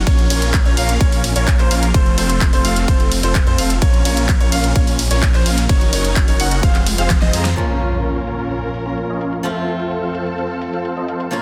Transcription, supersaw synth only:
0.07 A#3 C#4 F4 A#4 C#5
0.30 A#3 C#4 F4 A#4 C#5
0.66 A#3 C#4 F4 A#4 C#5
0.77 A#3 C#4 F4 A#4 F5
1.01 A#3 C#4 F4 A#4 C#5
1.36 A#3 C#4 F4 A#4 C#5
1.59 A#3 C#4 F4 A#4 C5
1.71 A#3 C#4 F4 A#4 F5
1.94 A3 C4 F4 A4 C5
2.18 A3 C4 F4 A4 C5
2.53 A3 C4 F4 A4 C5
2.65 A3 C4 F4 A4 F5
2.88 A3 C4 F4 A4 C5
3.23 A3 C4 F4 A4 C5
3.47 A3 C4 F4 A4 C5
3.58 A3 C4 F4 A4 F5
3.82 A#3 C#4 F4 A#4 C#5
4.05 A#3 C#4 F4 A#4 C#5
4.40 A#3 C#4 F4 A#4 C#5
4.52 A#3 C#4 F4 A#4 F5
4.76 A#3 C#4 F4 A#4 C#5
5.11 A#3 C#4 F4 A#4 C#5
5.34 A#3 C#4 F4 A#4 C5
5.46 A#3 C#4 F4 A#4 F5
5.69 C#4 D#4 F#4 A#4 C#5
5.93 C#4 D#4 F#4 A#4 C#5
6.28 C#4 D#4 F#4 A#4 C#5
6.40 C#4 D#4 F#4 A#4 F#5
6.63 C4 F4 G#4 C5 F5
6.98 C4 F4 G#4 C5 F5
7.22 C4 F4 G#4 C5 D#5
7.33 C4 F4 G#4 C5 A#5
7.57 C#4 F4 A#4 C#5 F5
7.80 C#4 F4 A#4 C#5 F5
8.15 C#4 F4 A#4 C#5 F5
8.27 C#4 F4 A#4 C#5 F5
8.51 C#4 F4 A#4 C#5 F5
8.86 C#4 F4 A#4 C#5 F5
9.09 C#4 F4 A#4 C#5 D#5
9.21 C#4 F4 A#4 C#5 F5
9.44 C4 F4 A4 C5 F5
9.68 C4 F4 A4 C5 F5
10.03 C4 F4 A4 C5 F5
10.15 C4 F4 A4 C5 F5
10.38 C4 F4 A4 C5 F5
10.73 C4 F4 A4 C5 F5
10.97 C4 F4 A4 C5 D#5
11.08 C4 F4 A4 C5 F5
11.32 C#4 F4 A#4 C#5 F5

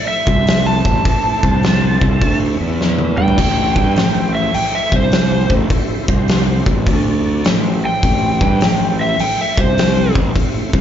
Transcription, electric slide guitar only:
0.08 E5
0.66 A5
3.18 G5
4.35 E5
4.54 G5
4.75 E5
4.96 C5
7.85 G5
9.01 E5
9.20 G5
9.41 E5
9.60 C5

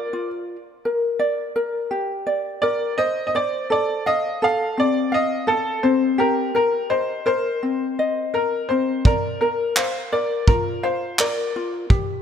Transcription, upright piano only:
Already playing: D5
2.62 D5
2.98 D#5
3.27 D#5
3.36 D5
3.72 D5
4.07 D#5
4.44 F5
4.80 D5
5.14 D#5
5.48 A4
5.83 C5
6.20 A#4
6.56 A#4
6.90 C5
7.26 C5
8.34 A#4
8.69 C5
9.07 A#4
9.41 A#4
9.77 C5
10.13 D5
10.47 A#4
10.84 C5
11.20 D5

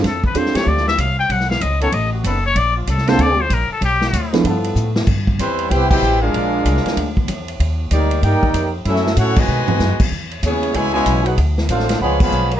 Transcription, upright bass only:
0.03 F2
0.35 E2
0.55 muted upright bass stroke
0.66 D2
0.98 C2
1.29 B1
1.61 C#2
1.92 A1
2.24 F#1
2.55 A#1
2.87 C2
3.18 D2
3.50 A#1
3.70 muted upright bass stroke
3.81 B1
4.13 D2
4.44 G2
4.76 A2
5.07 G2
5.39 E2
5.70 C2
6.02 A1
6.34 A#1
6.65 C2
6.85 muted upright bass stroke
6.96 D2
7.28 E2
7.60 D#2
7.91 D2
8.23 G2
8.33 D#2
8.43 D2
8.54 F2
8.85 F#2
9.17 A2
9.48 B2
9.68 muted upright bass stroke
9.80 F#2
9.99 muted upright bass stroke
10.11 E2
10.43 D#2
10.74 C#2
11.06 B1
11.38 D2
11.69 A1
12.00 C#2
12.32 B1

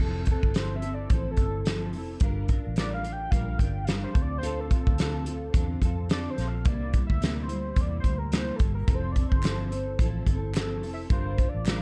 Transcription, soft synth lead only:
0.31 A4
0.58 C5
0.76 E5
0.94 D5
1.12 C5
1.31 A4
2.78 D5
2.94 F5
3.12 G5
3.31 F5
3.59 G5
3.85 F5
4.04 C5
4.22 D5
4.38 C5
4.60 A4
4.80 A4
6.12 D5
6.30 C5
6.47 F5
6.67 D5
7.07 E5
7.42 C5
7.80 D5
8.00 C5
8.18 A#4
8.36 C5
8.56 A4
8.75 A#4
8.94 C5
9.12 D5
9.29 C5
10.59 A4
10.94 E5
11.12 C5
11.49 D5

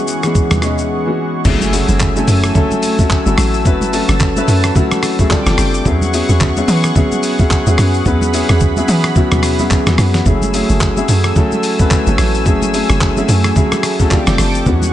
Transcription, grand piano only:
Already playing: E3 G#3 B3 C#4 E4 F#4 G#4
0.23 E3 G#3 B3 C#4 G#4
0.62 E3 G#3 B3 C#4 D#4
1.06 E3 G#3 B3 C#4 F#4
1.45 F#3 A3 C#4 E4 G#4
1.73 F#3 A3 C#4 E4 G#4
2.16 F#3 A3 C#4 E4 A4
2.55 F#3 A3 C#4 E4 A4
2.99 F#3 A3 C#4 E4 F#4
3.26 F#3 A3 C#4 E4 A4
3.65 F#3 A3 C#4 E4 B4
3.93 F#3 A3 C#4 E4 A4
4.36 F#3 A3 C#4 E4 B4
4.75 F#3 A3 C#4 E4 F#4
5.19 F#3 A3 C#4 E4 G#4
5.30 G3 C4 D4 F4 A4 A5
5.46 G3 C4 D4 F4 A4
5.86 F#3 B3 C#4 E4 G#4
6.13 F#3 B3 C#4 E4 G#4
6.57 F#3 B3 C#4 E4 G#4
6.96 F#3 B3 C#4 E4 G#4
7.39 F#3 B3 C#4 E4 G#4
7.66 F#3 B3 C#4 E4 G#4
8.06 F#3 B3 C#4 E4 B4
8.33 F#3 B3 C#4 E4 G#4
8.77 F#3 B3 C#4 E4 G#4
9.16 F#3 B3 C#4 E4 F#4
9.59 F#3 B3 C#4 E4 G#4
9.87 F#3 B3 C#4 E4 F#4
10.26 F#3 A3 C#4 E4 G#4
10.53 F#3 A3 C#4 E4 G#4
10.97 F#3 A3 C#4 E4 G#4
11.36 F#3 A3 C#4 E4 A4
11.79 F#3 A3 C#4 E4 B4
12.07 F#3 A3 C#4 E4 A4
12.46 F#3 A3 C#4 E4 G#4
12.74 F#3 A3 C#4 E4 G#4
13.17 F#3 A3 C#4 E4 G#4
13.56 F#3 A3 C#4 E4 G#4
13.99 F#3 A3 C#4 E4 A4
14.11 F3 A3 C4 D4 G4 F5
14.27 F3 A3 C4 D4 G4
14.39 A5
14.66 E3 G#3 B3 C#4 F#4

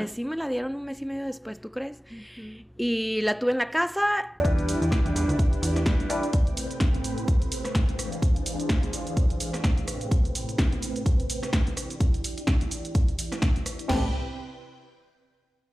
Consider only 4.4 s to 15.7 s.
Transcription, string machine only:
Already playing: E4 D5 G5
6.34 A2 C4 B4
7.98 E3 D4 G#4 C5 F5
9.88 A2 C4 B4 G5
11.77 E4 D5
13.89 C4 B4 G5

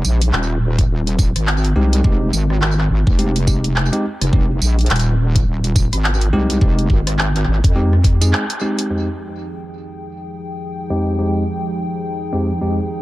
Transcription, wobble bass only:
0.04 A#1
0.33 D#1
0.90 D#1
1.36 G#1
1.76 C2
2.04 F1
2.33 G#1
2.90 G#1
3.07 F1
4.21 F1
4.33 F1
4.61 A#1
4.90 D#1
5.47 D#1
5.93 G#1
6.33 C2
6.61 F1
6.90 G#1
7.47 G#1
7.64 F2

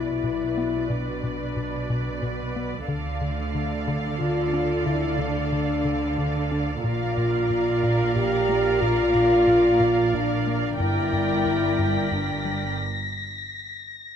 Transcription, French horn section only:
Already playing: E4
0.91 D4
2.22 B3
3.21 A3
4.19 F4
4.85 E4
5.19 D4
6.84 F4
8.15 G4
8.81 F4
10.14 D4
10.79 E4
12.13 D4

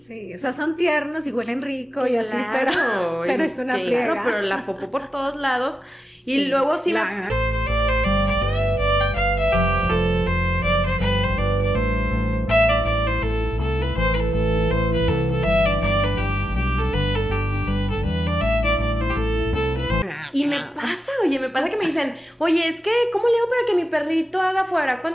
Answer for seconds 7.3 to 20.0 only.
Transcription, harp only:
Already playing: A3 G4 A4 C5
7.68 G4 A4 C5
8.05 G3
8.41 G4 B4 D5
9.14 G4 B4 D5
9.53 F3
9.89 F4 A4 C5
10.63 F4 A4 C5
11.00 G3
11.36 D4 G4 B4
11.74 A3
12.10 G4 A4 C5
12.47 A3
12.70 E4
12.84 A3
13.07 E4
13.22 A3
13.44 E4
13.59 A3
13.81 E4
13.96 E3
14.18 E4
14.33 A3
14.56 E4
14.70 A3
14.94 E4
15.08 A3
15.30 E4
15.45 G3
15.67 D4
15.82 G3
16.03 D4
16.19 G3
16.42 D4
16.57 G3
16.79 D4
16.93 D3
17.16 D4
17.31 G3
17.53 D4
17.67 G3
17.90 D4
18.04 G3
18.26 D4
18.41 A3
18.63 E4
18.79 A3
19.02 E4
19.16 A3
19.39 E4
19.53 A3
19.76 E4
19.91 E3

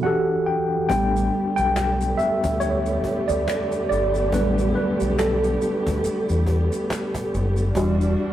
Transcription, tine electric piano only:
0.02 E3 D4 F#4 G4 F#5
0.06 A4
0.46 G5
0.89 G3 B3 D4 G5
1.56 G5
2.17 E5
2.60 C#5
3.28 D5
3.89 D5
4.33 G3 B3 D4 B4
4.75 B4
5.18 A4
7.76 G3 D4 F#4

